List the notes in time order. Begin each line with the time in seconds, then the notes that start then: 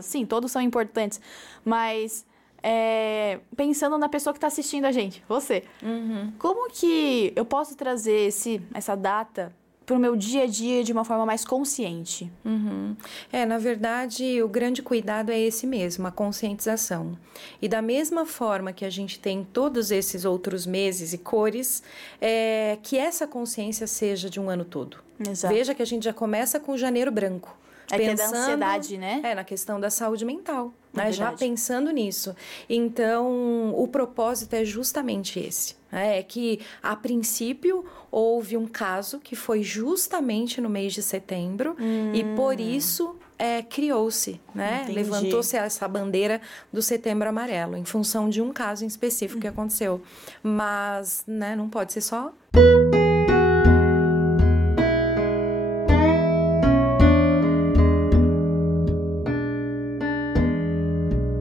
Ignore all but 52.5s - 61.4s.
52.54 E2 B4
52.93 G#4
53.28 E2 F#4
53.65 E2 E3 G#3
54.39 E2 G#3
54.76 B1 E2 E4
55.17 G#3
55.88 E2 E3 D#4
56.09 E4
56.63 B1 C#4
57.00 E2 D4
57.04 E2
57.42 G#3
57.75 E2 G#3
58.12 E2 E3
58.87 E2
59.25 B1 E2 D4
60.01 D4
60.35 E2 E3 G#3
61.11 B1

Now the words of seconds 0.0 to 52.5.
sim, todos são importantes, mas... É, pensando na pessoa que está assistindo a gente, você. Uhum. Como que eu posso trazer esse, essa data para o meu dia a dia de uma forma mais consciente. Uhum. É, na verdade, o grande cuidado é esse mesmo, a conscientização. E da mesma forma que a gente tem todos esses outros meses e cores, é, que essa consciência seja de um ano todo. Exato. Veja que a gente já começa com janeiro branco. É pensando, que é da ansiedade, né? É, na questão da saúde mental. Né? Já pensando nisso. Então, o propósito é justamente esse. Né? É que, a princípio, houve um caso que foi justamente no mês de setembro, hum. e por isso é, criou-se, né? Levantou-se essa bandeira do Setembro Amarelo, em função de um caso em específico que aconteceu. Mas, né, não pode ser só